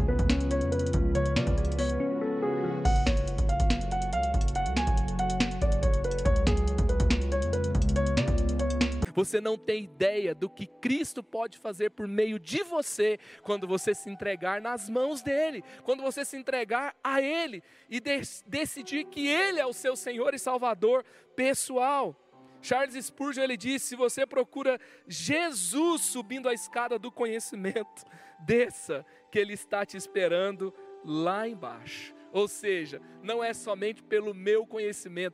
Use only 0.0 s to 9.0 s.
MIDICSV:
0, 0, Header, 1, 7, 480
1, 0, Start_track
1, 0, Key_signature, 3, "minor"
1, 0, Tempo, 425532
1, 1296, Time_signature, 4, 2, 24, 8
1, 10207, End_track
2, 0, Start_track
2, 0, Title_t, "Grand piano"
2, 0, Program_c, 0, 0
2, 96, Note_on_c, 0, 71, 76
2, 548, Note_off_c, 0, 71, 0
2, 578, Note_on_c, 0, 73, 84
2, 763, Note_off_c, 0, 73, 0
2, 812, Note_on_c, 0, 71, 80
2, 999, Note_off_c, 0, 71, 0
2, 1297, Note_on_c, 0, 73, 101
2, 1482, Note_off_c, 0, 73, 0
2, 1534, Note_on_c, 0, 74, 77
2, 1987, Note_off_c, 0, 74, 0
2, 2014, Note_on_c, 0, 73, 87
2, 2466, Note_off_c, 0, 73, 0
2, 2497, Note_on_c, 0, 69, 76
2, 2682, Note_off_c, 0, 69, 0
2, 2734, Note_on_c, 0, 68, 86
2, 3186, Note_off_c, 0, 68, 0
2, 3213, Note_on_c, 0, 78, 101
2, 3400, Note_off_c, 0, 78, 0
2, 3451, Note_on_c, 0, 73, 72
2, 3905, Note_off_c, 0, 73, 0
2, 3934, Note_on_c, 0, 77, 81
2, 4387, Note_off_c, 0, 77, 0
2, 4421, Note_on_c, 0, 78, 83
2, 4605, Note_off_c, 0, 78, 0
2, 4659, Note_on_c, 0, 77, 96
2, 4843, Note_off_c, 0, 77, 0
2, 5140, Note_on_c, 0, 78, 92
2, 5324, Note_off_c, 0, 78, 0
2, 5379, Note_on_c, 0, 80, 78
2, 5829, Note_off_c, 0, 80, 0
2, 5858, Note_on_c, 0, 78, 93
2, 6308, Note_off_c, 0, 78, 0
2, 6337, Note_on_c, 0, 74, 84
2, 6522, Note_off_c, 0, 74, 0
2, 6571, Note_on_c, 0, 73, 83
2, 6758, Note_off_c, 0, 73, 0
2, 6819, Note_on_c, 0, 71, 76
2, 7003, Note_off_c, 0, 71, 0
2, 7051, Note_on_c, 0, 73, 95
2, 7238, Note_off_c, 0, 73, 0
2, 7296, Note_on_c, 0, 68, 82
2, 7748, Note_off_c, 0, 68, 0
2, 7775, Note_on_c, 0, 71, 81
2, 8227, Note_off_c, 0, 71, 0
2, 8258, Note_on_c, 0, 73, 87
2, 8442, Note_off_c, 0, 73, 0
2, 8492, Note_on_c, 0, 71, 85
2, 8679, Note_off_c, 0, 71, 0
2, 8977, Note_on_c, 0, 73, 103
2, 9162, Note_off_c, 0, 73, 0
2, 9215, Note_on_c, 0, 74, 79
2, 9667, Note_off_c, 0, 74, 0
2, 9694, Note_on_c, 0, 73, 84
2, 10147, Note_off_c, 0, 73, 0
2, 10207, End_track
3, 0, Start_track
3, 0, Title_t, "Ambient pad"
3, 0, Program_c, 1, 92
3, 0, Note_on_c, 1, 49, 79
3, 0, Note_on_c, 1, 56, 72
3, 0, Note_on_c, 1, 65, 74
3, 0, Note_on_c, 1, 71, 88
3, 3178, Note_off_c, 1, 49, 0
3, 3178, Note_off_c, 1, 56, 0
3, 3178, Note_off_c, 1, 65, 0
3, 3178, Note_off_c, 1, 71, 0
3, 3217, Note_on_c, 1, 69, 74
3, 3218, Note_on_c, 1, 54, 79
3, 3218, Note_on_c, 1, 66, 72
3, 3218, Note_on_c, 1, 73, 90
3, 7019, Note_off_c, 1, 54, 0
3, 7019, Note_off_c, 1, 66, 0
3, 7019, Note_off_c, 1, 69, 0
3, 7019, Note_off_c, 1, 73, 0
3, 7057, Note_on_c, 1, 49, 82
3, 7057, Note_on_c, 1, 56, 76
3, 7057, Note_on_c, 1, 59, 75
3, 7057, Note_on_c, 1, 65, 87
3, 10207, Note_off_c, 1, 49, 0
3, 10207, Note_off_c, 1, 56, 0
3, 10207, Note_off_c, 1, 59, 0
3, 10207, Note_off_c, 1, 65, 0
3, 10207, End_track
4, 0, Start_track
4, 0, Title_t, "Synth keys"
4, 0, Program_c, 2, 88
4, 0, Control_c, 2, 64, 127
4, 0, Note_on_c, 2, 49, 98
4, 0, Note_on_c, 2, 53, 82
4, 0, Note_on_c, 2, 56, 90
4, 98, Note_on_c, 2, 59, 94
4, 337, Note_on_c, 2, 61, 99
4, 563, Note_off_c, 2, 59, 0
4, 576, Note_off_c, 2, 49, 0
4, 577, Note_on_c, 2, 59, 83
4, 816, Note_off_c, 2, 53, 0
4, 1056, Note_off_c, 2, 56, 0
4, 1057, Note_on_c, 2, 53, 81
4, 1297, Note_on_c, 2, 49, 86
4, 1524, Note_off_c, 2, 53, 0
4, 1537, Note_off_c, 2, 61, 0
4, 1537, Note_on_c, 2, 53, 83
4, 1777, Note_off_c, 2, 59, 0
4, 1777, Note_on_c, 2, 56, 86
4, 2016, Note_on_c, 2, 59, 93
4, 2256, Note_on_c, 2, 61, 103
4, 2482, Note_off_c, 2, 59, 0
4, 2496, Note_on_c, 2, 59, 85
4, 2497, Note_off_c, 2, 49, 0
4, 2737, Note_off_c, 2, 53, 0
4, 2976, Note_on_c, 2, 53, 82
4, 2977, Note_off_c, 2, 56, 0
4, 3216, Note_off_c, 2, 53, 0
4, 3216, Note_off_c, 2, 59, 0
4, 3216, Note_off_c, 2, 61, 0
4, 3230, Control_c, 2, 64, 0
4, 10207, End_track
5, 0, Start_track
5, 0, Title_t, "808-style bass"
5, 0, Program_c, 3, 38
5, 0, Note_on_c, 3, 37, 100
5, 207, Note_off_c, 3, 37, 0
5, 217, Note_on_c, 3, 37, 111
5, 696, Note_on_c, 3, 41, 95
5, 713, Note_off_c, 3, 37, 0
5, 1038, Note_off_c, 3, 41, 0
5, 1058, Note_on_c, 3, 37, 106
5, 1537, Note_on_c, 3, 49, 100
5, 1553, Note_off_c, 3, 37, 0
5, 1650, Note_off_c, 3, 49, 0
5, 1657, Note_on_c, 3, 37, 98
5, 2233, Note_off_c, 3, 37, 0
5, 3216, Note_on_c, 3, 30, 114
5, 3447, Note_off_c, 3, 30, 0
5, 3456, Note_on_c, 3, 30, 104
5, 3802, Note_off_c, 3, 30, 0
5, 3816, Note_on_c, 3, 30, 104
5, 4047, Note_off_c, 3, 30, 0
5, 4058, Note_on_c, 3, 30, 112
5, 4657, Note_on_c, 3, 37, 98
5, 4674, Note_off_c, 3, 30, 0
5, 4885, Note_off_c, 3, 37, 0
5, 4897, Note_on_c, 3, 30, 108
5, 5256, Note_on_c, 3, 37, 98
5, 5273, Note_off_c, 3, 30, 0
5, 5484, Note_off_c, 3, 37, 0
5, 5497, Note_on_c, 3, 30, 104
5, 6303, Note_off_c, 3, 30, 0
5, 6337, Note_on_c, 3, 30, 109
5, 6567, Note_off_c, 3, 30, 0
5, 6577, Note_on_c, 3, 30, 102
5, 7038, Note_off_c, 3, 30, 0
5, 7056, Note_on_c, 3, 37, 115
5, 7287, Note_off_c, 3, 37, 0
5, 7296, Note_on_c, 3, 37, 107
5, 7642, Note_off_c, 3, 37, 0
5, 7656, Note_on_c, 3, 37, 102
5, 7887, Note_off_c, 3, 37, 0
5, 7897, Note_on_c, 3, 37, 116
5, 8377, Note_on_c, 3, 41, 97
5, 8393, Note_off_c, 3, 37, 0
5, 8719, Note_off_c, 3, 41, 0
5, 8738, Note_on_c, 3, 37, 107
5, 9217, Note_on_c, 3, 49, 104
5, 9234, Note_off_c, 3, 37, 0
5, 9331, Note_off_c, 3, 49, 0
5, 9337, Note_on_c, 3, 37, 105
5, 10143, Note_off_c, 3, 37, 0
5, 10207, End_track
6, 0, Start_track
6, 0, Title_t, "Swell"
6, 0, Program_c, 4, 103
6, 1297, Note_on_c, 4, 60, 87
6, 3217, Note_off_c, 4, 60, 0
6, 10207, End_track
7, 0, Start_track
7, 0, Title_t, "Drums"
7, 216, Note_on_c, 9, 42, 51
7, 217, Note_on_c, 9, 36, 89
7, 329, Note_off_c, 9, 42, 0
7, 330, Note_off_c, 9, 36, 0
7, 335, Note_on_c, 9, 38, 110
7, 340, Note_on_c, 9, 42, 89
7, 448, Note_off_c, 9, 38, 0
7, 452, Note_off_c, 9, 42, 0
7, 459, Note_on_c, 9, 42, 52
7, 572, Note_off_c, 9, 42, 0
7, 574, Note_on_c, 9, 42, 81
7, 687, Note_off_c, 9, 42, 0
7, 691, Note_on_c, 9, 42, 49
7, 804, Note_off_c, 9, 42, 0
7, 816, Note_on_c, 9, 42, 62
7, 896, Note_off_c, 9, 42, 0
7, 896, Note_on_c, 9, 42, 63
7, 976, Note_off_c, 9, 42, 0
7, 976, Note_on_c, 9, 42, 69
7, 1052, Note_off_c, 9, 42, 0
7, 1052, Note_on_c, 9, 42, 81
7, 1057, Note_on_c, 9, 36, 91
7, 1165, Note_off_c, 9, 42, 0
7, 1170, Note_off_c, 9, 36, 0
7, 1296, Note_on_c, 9, 42, 66
7, 1409, Note_off_c, 9, 42, 0
7, 1415, Note_on_c, 9, 42, 55
7, 1528, Note_off_c, 9, 42, 0
7, 1536, Note_on_c, 9, 38, 94
7, 1540, Note_on_c, 9, 42, 82
7, 1649, Note_off_c, 9, 38, 0
7, 1653, Note_off_c, 9, 42, 0
7, 1655, Note_on_c, 9, 42, 56
7, 1657, Note_on_c, 9, 36, 97
7, 1768, Note_off_c, 9, 42, 0
7, 1770, Note_off_c, 9, 36, 0
7, 1776, Note_on_c, 9, 42, 40
7, 1857, Note_off_c, 9, 42, 0
7, 1857, Note_on_c, 9, 42, 51
7, 1936, Note_off_c, 9, 42, 0
7, 1936, Note_on_c, 9, 42, 64
7, 2014, Note_on_c, 9, 46, 91
7, 2049, Note_off_c, 9, 42, 0
7, 2127, Note_off_c, 9, 46, 0
7, 2137, Note_on_c, 9, 42, 51
7, 2249, Note_off_c, 9, 42, 0
7, 3216, Note_on_c, 9, 36, 123
7, 3216, Note_on_c, 9, 42, 66
7, 3216, Note_on_c, 9, 49, 103
7, 3329, Note_off_c, 9, 36, 0
7, 3329, Note_off_c, 9, 42, 0
7, 3329, Note_off_c, 9, 49, 0
7, 3335, Note_on_c, 9, 42, 54
7, 3448, Note_off_c, 9, 42, 0
7, 3456, Note_on_c, 9, 36, 98
7, 3456, Note_on_c, 9, 38, 94
7, 3459, Note_on_c, 9, 42, 84
7, 3569, Note_off_c, 9, 36, 0
7, 3569, Note_off_c, 9, 38, 0
7, 3572, Note_off_c, 9, 42, 0
7, 3575, Note_on_c, 9, 42, 60
7, 3687, Note_off_c, 9, 42, 0
7, 3692, Note_on_c, 9, 42, 72
7, 3805, Note_off_c, 9, 42, 0
7, 3815, Note_on_c, 9, 42, 65
7, 3816, Note_on_c, 9, 36, 94
7, 3928, Note_off_c, 9, 42, 0
7, 3929, Note_off_c, 9, 36, 0
7, 3937, Note_on_c, 9, 42, 53
7, 4050, Note_off_c, 9, 42, 0
7, 4056, Note_on_c, 9, 42, 92
7, 4057, Note_on_c, 9, 36, 94
7, 4169, Note_off_c, 9, 42, 0
7, 4170, Note_off_c, 9, 36, 0
7, 4175, Note_on_c, 9, 38, 112
7, 4180, Note_on_c, 9, 42, 90
7, 4288, Note_off_c, 9, 38, 0
7, 4293, Note_off_c, 9, 42, 0
7, 4300, Note_on_c, 9, 42, 58
7, 4413, Note_off_c, 9, 42, 0
7, 4414, Note_on_c, 9, 42, 61
7, 4527, Note_off_c, 9, 42, 0
7, 4532, Note_on_c, 9, 42, 73
7, 4644, Note_off_c, 9, 42, 0
7, 4655, Note_on_c, 9, 42, 80
7, 4767, Note_off_c, 9, 42, 0
7, 4776, Note_on_c, 9, 42, 61
7, 4888, Note_off_c, 9, 42, 0
7, 4896, Note_on_c, 9, 42, 50
7, 4897, Note_on_c, 9, 36, 95
7, 4975, Note_off_c, 9, 42, 0
7, 4975, Note_on_c, 9, 42, 66
7, 5010, Note_off_c, 9, 36, 0
7, 5055, Note_off_c, 9, 42, 0
7, 5055, Note_on_c, 9, 42, 79
7, 5135, Note_off_c, 9, 42, 0
7, 5135, Note_on_c, 9, 42, 65
7, 5248, Note_off_c, 9, 42, 0
7, 5255, Note_on_c, 9, 42, 56
7, 5368, Note_off_c, 9, 42, 0
7, 5376, Note_on_c, 9, 38, 95
7, 5379, Note_on_c, 9, 42, 81
7, 5489, Note_off_c, 9, 38, 0
7, 5492, Note_off_c, 9, 42, 0
7, 5494, Note_on_c, 9, 42, 56
7, 5497, Note_on_c, 9, 36, 102
7, 5607, Note_off_c, 9, 42, 0
7, 5609, Note_off_c, 9, 36, 0
7, 5611, Note_on_c, 9, 42, 70
7, 5724, Note_off_c, 9, 42, 0
7, 5733, Note_on_c, 9, 42, 66
7, 5846, Note_off_c, 9, 42, 0
7, 5853, Note_on_c, 9, 46, 90
7, 5856, Note_on_c, 9, 42, 51
7, 5966, Note_off_c, 9, 46, 0
7, 5968, Note_off_c, 9, 42, 0
7, 5976, Note_on_c, 9, 42, 90
7, 6088, Note_off_c, 9, 42, 0
7, 6095, Note_on_c, 9, 38, 115
7, 6100, Note_on_c, 9, 42, 94
7, 6208, Note_off_c, 9, 38, 0
7, 6213, Note_off_c, 9, 42, 0
7, 6219, Note_on_c, 9, 42, 55
7, 6331, Note_off_c, 9, 42, 0
7, 6334, Note_on_c, 9, 42, 60
7, 6336, Note_on_c, 9, 36, 104
7, 6447, Note_off_c, 9, 42, 0
7, 6449, Note_off_c, 9, 36, 0
7, 6452, Note_on_c, 9, 42, 74
7, 6564, Note_off_c, 9, 42, 0
7, 6574, Note_on_c, 9, 42, 86
7, 6577, Note_on_c, 9, 36, 101
7, 6687, Note_off_c, 9, 42, 0
7, 6690, Note_off_c, 9, 36, 0
7, 6695, Note_on_c, 9, 42, 59
7, 6808, Note_off_c, 9, 42, 0
7, 6816, Note_on_c, 9, 42, 50
7, 6896, Note_off_c, 9, 42, 0
7, 6896, Note_on_c, 9, 42, 65
7, 6976, Note_off_c, 9, 42, 0
7, 6976, Note_on_c, 9, 42, 79
7, 7056, Note_off_c, 9, 42, 0
7, 7056, Note_on_c, 9, 36, 127
7, 7056, Note_on_c, 9, 42, 68
7, 7169, Note_off_c, 9, 36, 0
7, 7169, Note_off_c, 9, 42, 0
7, 7175, Note_on_c, 9, 42, 57
7, 7287, Note_off_c, 9, 42, 0
7, 7296, Note_on_c, 9, 36, 96
7, 7296, Note_on_c, 9, 38, 96
7, 7299, Note_on_c, 9, 42, 84
7, 7408, Note_off_c, 9, 38, 0
7, 7409, Note_off_c, 9, 36, 0
7, 7412, Note_off_c, 9, 42, 0
7, 7414, Note_on_c, 9, 42, 58
7, 7527, Note_off_c, 9, 42, 0
7, 7532, Note_on_c, 9, 42, 73
7, 7645, Note_off_c, 9, 42, 0
7, 7654, Note_on_c, 9, 42, 65
7, 7656, Note_on_c, 9, 36, 95
7, 7767, Note_off_c, 9, 42, 0
7, 7769, Note_off_c, 9, 36, 0
7, 7776, Note_on_c, 9, 42, 53
7, 7889, Note_off_c, 9, 42, 0
7, 7896, Note_on_c, 9, 42, 88
7, 7897, Note_on_c, 9, 36, 95
7, 8009, Note_off_c, 9, 42, 0
7, 8010, Note_off_c, 9, 36, 0
7, 8016, Note_on_c, 9, 38, 113
7, 8021, Note_on_c, 9, 42, 89
7, 8129, Note_off_c, 9, 38, 0
7, 8133, Note_off_c, 9, 42, 0
7, 8140, Note_on_c, 9, 42, 56
7, 8253, Note_off_c, 9, 42, 0
7, 8255, Note_on_c, 9, 42, 59
7, 8368, Note_off_c, 9, 42, 0
7, 8372, Note_on_c, 9, 42, 73
7, 8485, Note_off_c, 9, 42, 0
7, 8495, Note_on_c, 9, 42, 84
7, 8608, Note_off_c, 9, 42, 0
7, 8616, Note_on_c, 9, 42, 60
7, 8729, Note_off_c, 9, 42, 0
7, 8737, Note_on_c, 9, 42, 50
7, 8738, Note_on_c, 9, 36, 95
7, 8816, Note_off_c, 9, 42, 0
7, 8816, Note_on_c, 9, 42, 66
7, 8851, Note_off_c, 9, 36, 0
7, 8896, Note_off_c, 9, 42, 0
7, 8896, Note_on_c, 9, 42, 79
7, 8976, Note_off_c, 9, 42, 0
7, 8976, Note_on_c, 9, 42, 67
7, 9089, Note_off_c, 9, 42, 0
7, 9095, Note_on_c, 9, 42, 56
7, 9208, Note_off_c, 9, 42, 0
7, 9216, Note_on_c, 9, 38, 94
7, 9219, Note_on_c, 9, 42, 81
7, 9329, Note_off_c, 9, 38, 0
7, 9332, Note_off_c, 9, 42, 0
7, 9335, Note_on_c, 9, 42, 59
7, 9337, Note_on_c, 9, 36, 95
7, 9448, Note_off_c, 9, 42, 0
7, 9450, Note_off_c, 9, 36, 0
7, 9452, Note_on_c, 9, 42, 69
7, 9565, Note_off_c, 9, 42, 0
7, 9574, Note_on_c, 9, 42, 62
7, 9687, Note_off_c, 9, 42, 0
7, 9694, Note_on_c, 9, 46, 90
7, 9696, Note_on_c, 9, 42, 52
7, 9807, Note_off_c, 9, 46, 0
7, 9809, Note_off_c, 9, 42, 0
7, 9816, Note_on_c, 9, 42, 88
7, 9929, Note_off_c, 9, 42, 0
7, 9936, Note_on_c, 9, 38, 111
7, 9940, Note_on_c, 9, 42, 92
7, 10049, Note_off_c, 9, 38, 0
7, 10053, Note_off_c, 9, 42, 0
7, 10060, Note_on_c, 9, 42, 56
7, 10172, Note_off_c, 9, 42, 0
7, 10207, End_track
0, 0, End_of_file